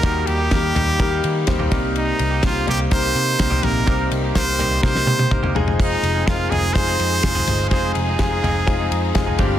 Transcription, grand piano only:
<<
  \new Staff \with { instrumentName = "Grand piano" } { \time 4/4 \key f \dorian \tempo 4 = 125 <g bes ees' ges' g' bes'>4 <g bes ees' g' bes'>4 <g bes ees' g' bes'>4 <g bes ees' g' c''>8 <bes c' ees' g' bes'>8~ | <bes c' ees' g' bes'>8 r8 <bes c' ees' g' c''>4 <bes c' ees' g' bes'>4 <bes c' ees' g' bes'>4 | <bes c' ees' g' bes'>4 <bes c' ees' g' bes'>4 <bes c' ees' g' bes'>4 <bes c' ees' g' bes'>8 <aes c' ees' f' aes'>8~ | <aes c' ees' f' aes'>8 r8 <aes c' ees' f' bes'>4 <aes c' ees' f' aes'>4 <aes c' ees' f' aes'>4 |
<aes c' ees' f' aes'>4 <aes c' ees' f' aes'>4 <aes c' ees' f' aes'>4 <aes c' ees' f' aes'>8 <g c' d' f' g'>8 | }
  \new Staff \with { instrumentName = "Grand piano" } { \clef bass \time 4/4 \key f \dorian ees4. r2 c8~ | c4 r2 r8 c8~ | c4 r2. | r1 |
r2. r8 g,8 | }
>>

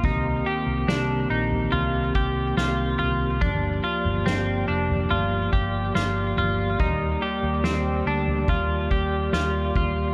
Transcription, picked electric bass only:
\new Staff \with { instrumentName = "Picked electric bass" } { \clef bass \time 4/4 \key g \minor \tempo 4 = 71 c,8 r16 c,16 c,8 bes,,8 c,8 c,8 c,8 c,8 | g,,8 r16 g,,16 g,,8 f,,8 g,,8 g,,8 g,,8 g,,8 | ees,8 r16 ees,16 ees,8 d,8 ees,8 ees,8 ees,8 ees,8 | }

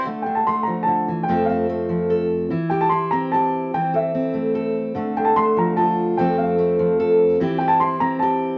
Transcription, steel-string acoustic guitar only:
\new Staff \with { instrumentName = "Steel-string acoustic guitar" } { \time 3/4 \key f \major \tempo 4 = 147 << { a8 d'8 a2 | <f a c' a'>8 c'8 a4 a'4 | e'8 g'8 e'4 g'4 | c'8 a'8 c'4 a'4 |
a8 d'8 a4 f'4 | <f a c' a'>8 c'8 a4 a'4 | <c' e' g'>8 g'8 e'4 g'4 | } \\ { d4. f8 d8 e8 | f,4. f4. | e4. c'4. | e4. a4. |
d4. f4. | f,4. f4. | e4. c'4. | } >> }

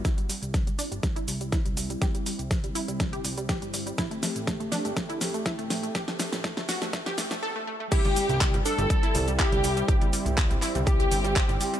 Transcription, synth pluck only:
\new Staff \with { instrumentName = "Synth pluck" } { \time 4/4 \key c \lydian \tempo 4 = 122 e'16 g16 g16 r16 g16 g16 d'16 g16 g16 e'16 g16 g16 e'16 g16 g16 g16 | g'16 g16 g16 r16 g16 g16 e'16 g16 g16 g'16 g16 g16 g'16 g16 g16 g16 | e'16 a16 a16 r16 a16 a16 d'16 a16 a16 e'16 a16 a16 e'16 a16 a16 a16 | g'16 a16 a16 r16 a16 a16 fis'16 a16 a16 g'16 a16 a16 a'16 a16 a16 a16 |
e'16 g16 g16 r16 g16 g16 d'16 g16 g16 e'16 g16 g16 e'16 g16 g16 g16 | g'16 g16 g16 r16 g16 g16 e'16 g16 g16 g'16 g16 g16 g'16 g16 g16 g16 | }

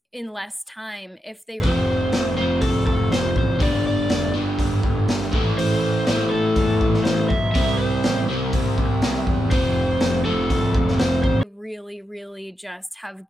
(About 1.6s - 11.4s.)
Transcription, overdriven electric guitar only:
\new Staff \with { instrumentName = "Overdriven electric guitar" } { \clef bass \time 4/4 \key f \lydian \tempo 4 = 122 <f, c f>4. <f, c f>2~ <f, c f>8 | <g, d g>4. <g, d g>2 <a, e a>8~ | <a, e a>4 <a, e a>2~ <a, e a>8 r8 | <c g c'>4. <c g c'>2~ <c g c'>8 |
<f, c f>4. <f, c f>2~ <f, c f>8 | }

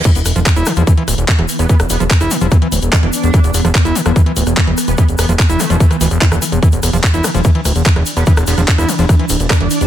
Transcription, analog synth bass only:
\new Staff \with { instrumentName = "Analog synth bass" } { \clef bass \time 4/4 \key c \major \tempo 4 = 146 r16 e,,16 e,,16 e,,16 r16 e,,16 r16 e,,16 r8 d,,16 e,,16 r16 e,,16 r16 e,,16 | r16 e,,16 e,,16 e,,16 r16 e,,16 r16 e,,16 r8 d,,16 e,,16 r16 e,,16 r16 e,,16 | r16 e,,16 e,,16 e,,16 r16 e,,16 r16 e,,16 r8 d,,16 e,,16 r16 e,,16 r16 e,,16 | r16 e,,16 e,,16 e,,16 r16 e,,16 r16 e,,16 r8 d,,16 e,,16 r16 e,,16 r16 e,,16 |
r16 e,,16 e,,16 e,,16 r16 e,,16 r16 e,,16 r8 d,,16 e,,16 r16 e,,16 r16 e,,16 | r16 e,,16 e,,16 e,,16 r16 e,,16 r16 e,,16 r8 d,,16 e,,16 r16 e,,16 r16 e,,16 | }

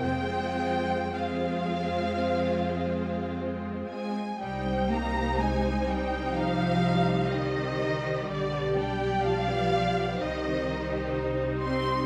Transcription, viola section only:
\new Staff \with { instrumentName = "Viola section" } { \time 4/4 \key f \minor \tempo 4 = 62 << { c'4 c'2. | \key c \minor ees'1 | g'2 ees'2 | } \\ { aes4 aes2. | g1~ | g2 g2 | } >> }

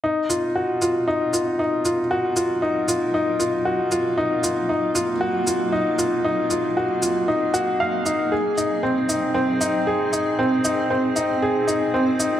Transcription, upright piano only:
\new Staff \with { instrumentName = "Upright piano" } { \time 4/4 \key ees \dorian \tempo 4 = 116 ees'8 f'8 ges'8 f'8 ees'8 f'8 ees'8 f'8 | ges'8 f'8 ees'8 f'8 ees'8 f'8 ges'8 f'8 | ees'8 f'8 ees'8 f'8 ges'8 f'8 ees'8 f'8 | ees'8 f'8 ges'8 f'8 ees'8 ges'8 f''8 ees'8 |
aes'8 ees'8 c'8 ees'8 c'8 ees'8 aes'8 ees'8 | c'8 ees'8 c'8 ees'8 aes'8 ees'8 c'8 ees'8 | }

